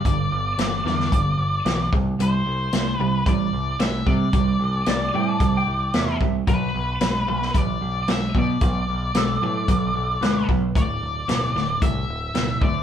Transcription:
Already playing: lead electric guitar D5
0.05 picked electric bass G1, overdriven electric guitar G2 D3, kick, closed hi-hat
0.31 picked electric bass G1
0.58 picked electric bass G1, overdriven electric guitar G2 E3, snare, closed hi-hat
0.85 picked electric bass E2, overdriven electric guitar G2 D3, snare
1.00 snare
1.12 picked electric bass G1, overdriven electric guitar G2 D3, kick, closed hi-hat
1.38 picked electric bass G1
1.65 picked electric bass B1, overdriven electric guitar G2 E3, snare, closed hi-hat
1.93 picked electric bass C2, overdriven electric guitar C3 G3, kick
2.19 picked electric bass C2, overdriven electric guitar C3 G3, lead electric guitar C5, closed hi-hat
2.46 picked electric bass C2
2.73 picked electric bass C2, overdriven electric guitar C3 A3, snare, closed hi-hat
2.94 lead electric guitar B4
3.00 picked electric bass C2, overdriven electric guitar C3 G3
3.26 picked electric bass A1, overdriven electric guitar C3 G3, lead electric guitar D5, kick, closed hi-hat
3.53 picked electric bass C2
3.79 picked electric bass C2, overdriven electric guitar C3 A3, lead electric guitar E5, snare, closed hi-hat
4.06 picked electric bass C3, overdriven electric guitar C3 G3, lead electric guitar D5, kick
4.33 picked electric bass C2, overdriven electric guitar C3 G3, kick, closed hi-hat
4.60 picked electric bass C2
4.86 picked electric bass C2, overdriven electric guitar C3 A3, electric slide guitar D5, snare, closed hi-hat
5.14 picked electric bass A2, overdriven electric guitar C3 G3, electric slide guitar G5
5.29 electric slide guitar A5
5.40 picked electric bass C2, overdriven electric guitar C3 G3, kick, closed hi-hat
5.57 electric slide guitar G5
5.67 picked electric bass C2
5.94 picked electric bass E2, overdriven electric guitar C3 A3, electric slide guitar E5, snare, closed hi-hat
6.21 picked electric bass C2, overdriven electric guitar C3 G3, kick
6.47 picked electric bass B1, overdriven electric guitar B2 F#3, lead electric guitar B4, kick, closed hi-hat
6.75 picked electric bass B1
7.01 picked electric bass B1, overdriven electric guitar B2 G#3, snare, closed hi-hat
7.27 picked electric bass B1, overdriven electric guitar B2 F#3
7.42 snare
7.55 picked electric bass A1, overdriven electric guitar B2 F#3, lead electric guitar D5, kick, closed hi-hat
7.81 picked electric bass B1
8.08 picked electric bass B1, overdriven electric guitar B2 G#3, snare, closed hi-hat
8.12 lead electric guitar E5
8.35 picked electric bass B2, overdriven electric guitar B2 F#3, kick
8.39 lead electric guitar D5
8.61 picked electric bass B1, overdriven electric guitar B2 F#3, kick, closed hi-hat
8.89 picked electric bass B1
9.14 picked electric bass B1, overdriven electric guitar B2 G#3, electric slide guitar A4, snare, closed hi-hat
9.42 picked electric bass A2, overdriven electric guitar B2 F#3
9.68 picked electric bass B1, overdriven electric guitar B2 F#3, kick, closed hi-hat
9.94 picked electric bass B1
10.21 picked electric bass D2, overdriven electric guitar B2 G#3, electric slide guitar B4, snare, closed hi-hat
10.48 picked electric bass B1, overdriven electric guitar B2 F#3, kick
10.75 picked electric bass D1, overdriven electric guitar D2 A2, lead electric guitar D5, kick, closed hi-hat
11.01 picked electric bass D1
11.28 picked electric bass D1, overdriven electric guitar D2 B2, snare, closed hi-hat
11.55 picked electric bass D1, overdriven electric guitar D2 A2, snare
11.82 picked electric bass C2, overdriven electric guitar D2 A2, lead electric guitar E5, kick, closed hi-hat
12.08 picked electric bass D1
12.34 picked electric bass D1, overdriven electric guitar D2 B2, snare, closed hi-hat
12.61 picked electric bass D2, overdriven electric guitar D2 A2, lead electric guitar D5, kick

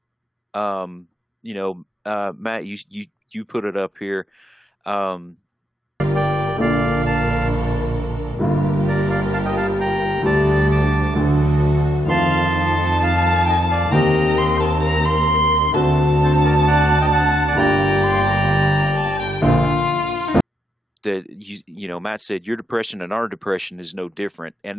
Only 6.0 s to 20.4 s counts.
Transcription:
Already playing: grand piano G1 G2 D3 G3 A#3 F4, double bass G1, string section F4 G4 A#4
6.15 bandoneon D5 G5
6.57 grand piano A#1 A#2 D3 A#3 F4 A4, double bass A#1, string section D4 A4 A#4, bandoneon D5
6.61 bandoneon F5
7.06 bandoneon F5 A5
8.38 grand piano G1 G2 D3 G3 A#3 F4, double bass G1, string section F4 G4 A#4
8.87 bandoneon A#4 D5
9.10 bandoneon D5 F5
9.33 bandoneon F5 A5
9.45 bandoneon D#5 G5
9.57 bandoneon F5 A5
9.80 bandoneon G5 A#5
10.22 double bass D2, grand piano D2 D3 G3 A3 G4, string section D4 G4 A4, bandoneon D5 A5
10.71 bandoneon A5 D6
11.15 grand piano D2 D3 F#3 A3 F#4, double bass D2, string section D4 F#4 A4
12.06 grand piano F2 D#3 F3 A3 C4 F4, double bass F2, string section D#4 F4 A4, violin F5, bandoneon A5 C6
12.54 violin A5
13.00 bandoneon F5 A5
13.45 bandoneon D#5 G5
13.69 bandoneon D5 F5
13.91 double bass D#2, grand piano D#2 D#3 A#3 C4 G4, string section C4 D#4 A#4, bandoneon D#5 G5, violin A#5
14.38 violin C6
14.60 violin A5
14.83 violin A#5
15.05 violin C6
15.72 grand piano D2 D3 A3 C4 F#4, double bass D2, string section C4 D4 F#4, violin A5
16.22 bandoneon A4 C5
16.45 bandoneon A#4 D5
16.67 bandoneon D5 F#5
17.01 bandoneon D#5 G5
17.13 bandoneon F#5 A5
17.48 bandoneon D5 F#5
17.55 grand piano G1 G2 D3 G3 A#3, double bass G1, string section A#3 F4 G4, violin A#5
17.59 grand piano F4, bandoneon D5 G5
18.03 violin C6
18.27 violin A#5
18.97 violin A5
19.20 violin G5
19.42 grand piano A#1 A#2 D3 F3 A#3 F4, double bass A#1, violin F4
20.28 violin D#4
20.34 grand piano F1 F2 D3 F3 A#3 F4, double bass F1, violin D4

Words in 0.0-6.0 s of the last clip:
Um you know uh matt you you you put it up here um